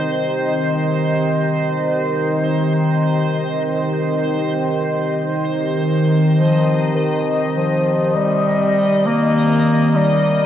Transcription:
Already playing: D#3 C4 G4 C5 D#5
6.34 F3 D#5
6.96 D#3
7.57 F3
8.16 G3
9.07 A#3
9.96 G3

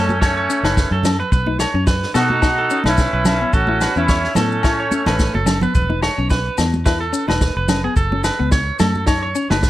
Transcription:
Already playing: F#2 A3 C#4 A4
0.09 high conga, maracas
0.21 C#5, muted clean electric guitar stroke, kick, snare, low agogo, maracas
0.37 C#5
0.50 C#4, maracas
0.63 F#1 D#4 B4, snare, low agogo
0.77 kick, snare, maracas
0.91 F#2 A4
1.03 C#4, snare, low conga, low agogo, maracas
1.20 B4, muted clean electric guitar stroke
1.32 B1 B4, kick, maracas
1.46 D#4, high conga
1.59 C#5, snare, low agogo, maracas
1.74 F#2 C#4
1.87 B4, kick, snare, maracas
2.03 snare
2.14 B2 B3 D#4 F#4 A4, snare, low agogo, maracas
2.30 high conga
2.42 D#4, muted clean electric guitar stroke, kick, snare, low agogo, maracas
2.58 A4
2.70 C#4, maracas
2.84 B1 C#4 D#4 E4 B4, snare, high conga, low agogo
2.98 kick, snare, maracas
3.13 B1 B4
3.25 C#4 E4, snare, low conga, low agogo, maracas
3.41 B3
3.53 A1 C#4 F#4 A4, kick, maracas
3.67 E4, high conga
3.81 B4, snare, low agogo, maracas
3.96 E2 C#4 E4, maracas
4.09 C#5, kick, snare, maracas
4.24 snare
4.35 A2 A3 B3 C#4 A4, snare, low conga, low agogo, maracas
4.52 maracas
4.63 E4 C#5, kick, snare, low agogo, maracas
4.80 C#5
4.91 C#4, high conga, maracas
5.06 A1 A4 B4, snare, high conga, low conga, low agogo, maracas
5.19 kick, snare, high conga, maracas
5.34 F#1 A4, high conga
5.46 C#4, snare, low conga, low agogo, maracas
5.61 B3 B4, low conga, maracas
5.75 E1 B4, kick, maracas
5.90 D#4, high conga
6.02 C#5, snare, low agogo
6.18 B1 C#4
6.30 B4, kick, snare, maracas
6.58 E2 B3, snare, low agogo, maracas
6.73 high conga, maracas
6.86 E4 B4, kick, snare, low agogo, maracas
7.00 A4
7.13 C#4, maracas
7.28 E1 D#4 B4, snare, high conga, low agogo
7.41 kick, snare, maracas
7.56 F1 B4
7.68 C#4, snare, low conga, low agogo, maracas
7.84 B3 G#4
7.96 F#1 A4, kick, maracas
8.12 C#4, high conga
8.24 B4, snare, low agogo, maracas
8.39 C#2 B3
8.51 C#5, kick, snare, maracas
8.79 F#2 A3 A4, snare, low conga, low agogo, maracas
8.95 high conga, maracas
9.06 D#4 C#5, kick, snare, low agogo, maracas
9.23 C#5
9.35 C#4, maracas
9.50 F#1 D#4 B4, snare, high conga, low agogo
9.63 kick, snare, maracas

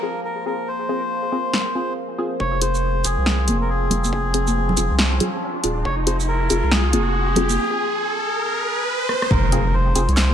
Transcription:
Already playing: F3 A#3 A#4 C5
0.03 C4 F4 G#4
0.25 A#4
0.46 C4 F4 G#4 A#4
0.68 C5
0.89 C4 F4 G#4
1.32 C4 F4 G#4
1.54 snare
1.75 C4 F4 G#4
2.18 C4 F4 G#4
2.40 F1 F3 C4 G#4 C#5, kick, riser
2.61 C4 F4 G#4 C5, closed hi-hat
2.75 shaker
3.04 F1 C4 F4 G#4, closed hi-hat, shaker
3.18 C2
3.26 snare
3.48 F1 C4 F4 G#4, closed hi-hat, high conga
3.61 A#4
3.70 G#4
3.90 F1 C4 F4 G#4, closed hi-hat, high conga, low conga
4.04 high conga, shaker
4.13 G#4, kick
4.34 C4 F4 G#4, closed hi-hat
4.47 high conga, shaker
4.69 low conga
4.77 F1 C4 F4 G#4, closed hi-hat, shaker
4.91 C2
4.99 snare
5.20 C4 F4 G#4, closed hi-hat, low conga
5.64 D#1 C4 F4 G#4, kick, closed hi-hat
5.85 F1 C#5, kick
6.07 C4 F4 G#4 C5, closed hi-hat
6.20 shaker
6.28 A#4
6.50 F1 C4 F4 G#4, closed hi-hat, shaker
6.63 C2
6.71 G#4, snare
6.93 F1 C4 F4 G#4, closed hi-hat, high conga
7.36 F1 C4 F4 G#4, closed hi-hat, high conga, low conga
7.49 high conga, shaker
9.09 cross-stick
9.22 cross-stick
9.31 F1 C3 F3 F4 A#4, kick, impact
9.52 C4 F4 G#4, closed hi-hat
9.74 C5
9.95 F1 C4 F4 G#4, closed hi-hat, shaker
10.08 C2 C#5, closed hi-hat
10.17 C5, snare, clap

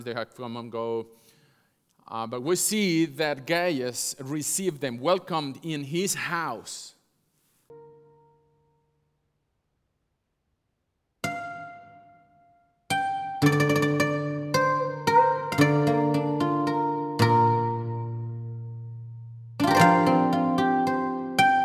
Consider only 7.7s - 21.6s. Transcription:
Already playing: D3 D4 F4 A#4 D5
11.24 F5
12.90 G5
13.42 D3
13.46 D5
13.52 D5
13.60 D5
13.69 D5
13.76 D5
13.82 D5
14.00 D5
14.54 C5
14.86 A#4
15.07 C5
15.52 F5
15.58 D3 D5
15.87 A#3
16.14 D4
16.40 F4
16.67 A#4
17.19 A#2 A#4
19.60 D4 F4
19.67 G4 A#4
19.75 C5 D5
19.79 F3 F5
20.06 C4
20.33 F4
20.58 G4
20.87 C5
21.39 G5

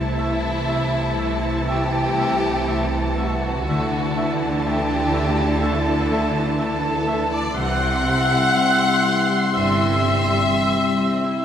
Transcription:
Already playing: C2 C3 E3 A3 E4 E5 A5
0.17 A3 E5
0.67 A3 C4 E5
1.18 A3 E5
1.68 C3 A3 G4 E5 G5
2.18 A3 C4 E5
2.68 A3 E5
3.18 A3 C4 F#4 E5 F#5
3.67 D2 D3 E3 A3 E4 E5 A5
4.17 A3 E5
4.66 A3 D4 G4 E5 G5
5.13 A3 E5
5.62 A3 D4 A4 E5 A5
6.11 A3 E5
6.59 A3 D4 A4 E5 A5
7.07 A3 E5
7.32 D5 D6
7.56 C2 C3 E3 G3 C4 E4 E5 F#5 C6 F#6
7.81 G3
8.06 C4
8.31 E4
8.55 G3 C4
8.81 G3
9.05 E3 C4
9.29 G3
9.53 G1 G2 G3 C4 E5 E6
9.79 E4
10.03 C4
10.28 G3
10.52 E3 G3
10.77 G3
11.01 C4
11.26 E4

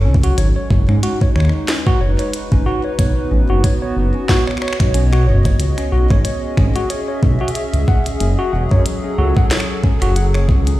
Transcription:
Already playing: F#3 C#4 A4
0.05 C#2 C#4
0.14 kick
0.24 F#4, closed hi-hat
0.38 G#1 G#3 C#5, closed hi-hat
0.56 C#5
0.70 F#1 D#4, kick
0.89 G#2 C#4, finger snap
1.03 F#4, closed hi-hat
1.21 C#5, kick
1.36 D#2 C#5, finger snap
1.40 finger snap
1.45 finger snap
1.49 finger snap
1.57 B4
1.68 C#4, snare, closed hi-hat
1.87 F#4, kick
2.01 F#1 C#5
2.19 C#5, closed hi-hat
2.34 closed hi-hat
2.52 G#1 C#4, kick
2.66 F#4
2.84 C#5
2.99 B1 B3 C#5, kick, closed hi-hat
3.14 F#4
3.31 A1 C#4
3.50 F#1 F#4
3.64 C#5, kick, closed hi-hat
3.82 C#5
3.97 F#1
4.12 C#4 C#5
4.18 D#5
4.29 F#4, kick, snare
4.47 C#5, finger snap
4.51 finger snap
4.57 finger snap
4.62 C#5, finger snap
4.68 finger snap
4.73 finger snap
4.80 B1, finger snap, kick, closed hi-hat
4.94 C#4, closed hi-hat
5.13 F#4, finger snap
5.27 F#1 C#5
5.45 C#5, kick, closed hi-hat
5.60 C#2 C#4, closed hi-hat
5.78 C#4, finger snap, closed hi-hat
5.92 B1 F#4
6.08 G#1 G#4 C#5, finger snap, kick
6.25 C#5, closed hi-hat
6.57 G#1 C#4, finger snap, kick
6.76 F#4 E5, closed hi-hat
6.90 C#5, closed hi-hat
7.08 C#5
7.23 B1, kick
7.41 F#4
7.48 closed hi-hat
7.55 G#4, closed hi-hat
7.74 C#2, closed hi-hat
7.88 F#5, kick
8.06 closed hi-hat
8.20 F#1 F#3 C#4, closed hi-hat
8.39 F#4
8.53 E1 F#5
8.71 F#2 A4 C#5, kick
8.86 closed hi-hat
9.04 C#4
9.18 C#2 F#4
9.37 F#5, kick
9.51 C#5, snare, closed hi-hat
9.60 finger snap
9.84 C#4, kick
10.02 F#1 F#4, finger snap, closed hi-hat
10.16 F#5, closed hi-hat
10.34 C#5, finger snap
10.49 C#2, kick
10.67 C#4, closed hi-hat

